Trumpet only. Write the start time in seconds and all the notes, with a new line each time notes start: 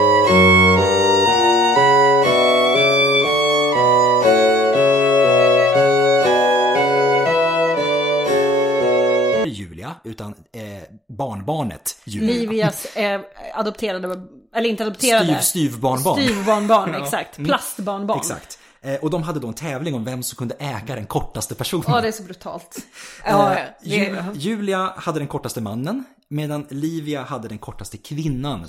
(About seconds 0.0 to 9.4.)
Already playing: C#5
0.28 A#4
1.27 F#5
2.25 E5
3.24 D5
4.24 C#5
6.25 B4
8.29 A4
9.33 A4